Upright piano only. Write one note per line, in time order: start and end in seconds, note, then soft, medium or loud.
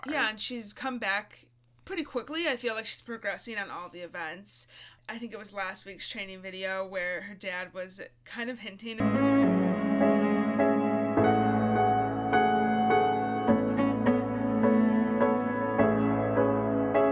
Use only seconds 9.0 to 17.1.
9.00 10.83 A1 medium
9.00 10.83 A2 medium
9.00 9.30 C#4 medium
9.00 9.30 G#4 medium
9.00 9.31 E5 medium
9.42 9.92 C#4 soft
9.42 9.92 G#4 soft
9.42 9.93 E5 medium
10.01 10.50 C#4 medium
10.01 10.50 G#4 medium
10.01 10.51 E5 medium
10.59 11.08 C#4 medium
10.59 11.08 G#4 medium
10.59 11.09 E5 medium
11.17 13.44 A1 medium
11.17 13.44 A2 medium
11.17 11.66 A3 medium
11.17 11.66 G#4 medium
11.17 11.23 E5 medium
11.24 11.70 F#5 medium
11.75 12.24 A3 soft
11.75 12.24 G#4 soft
11.75 12.24 F#5 medium
12.32 12.82 A3 medium
12.32 12.82 G#4 medium
12.32 12.82 F#5 medium
12.90 13.39 A3 medium
12.90 13.39 G#4 medium
12.90 13.39 F#5 medium
13.48 15.75 A1 soft
13.48 15.75 A2 soft
13.48 13.97 B3 medium
13.48 13.97 A4 soft
13.48 13.97 C#5 medium
14.06 14.55 B3 medium
14.06 14.55 A4 soft
14.06 14.55 C#5 medium
14.63 15.12 B3 medium
14.63 15.13 A4 soft
14.63 15.13 C#5 medium
15.20 15.70 B3 medium
15.20 15.70 A4 medium
15.20 15.70 C#5 medium
15.78 17.11 A1 medium
15.78 17.11 A2 medium
15.78 16.28 C#4 medium
15.78 16.28 G#4 medium
15.78 16.28 E5 medium
16.36 16.85 C#4 medium
16.36 16.85 G#4 medium
16.36 16.86 B4 medium
16.94 17.11 C#4 medium
16.94 17.11 G#4 medium
16.94 17.11 E5 medium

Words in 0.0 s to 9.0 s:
Yeah, and she's come back pretty quickly. I feel like she's progressing on all the events. I think it was last week's training video where her dad was kind of hinting